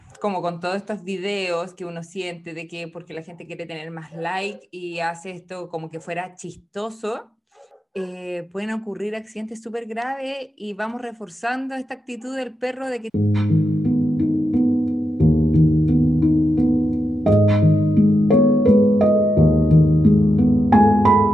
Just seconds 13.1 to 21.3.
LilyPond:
<<
  \new Staff \with { instrumentName = "Felt piano" } { \time 3/4 \key gis \minor \tempo 4 = 88 r2. | r2. | dis''4. cis''8 b'8 dis''8~ | dis''2 gis''8 b''8 | }
  \new Staff \with { instrumentName = "Felt piano" } { \clef bass \time 3/4 \key gis \minor gis,8 dis8 b8 dis'8 b4 | dis,8 dis8 b8 dis'8 b4 | gis,8 dis8 gis8 b8 gis4 | dis,8 dis8 gis8 b8 gis4 | }
>>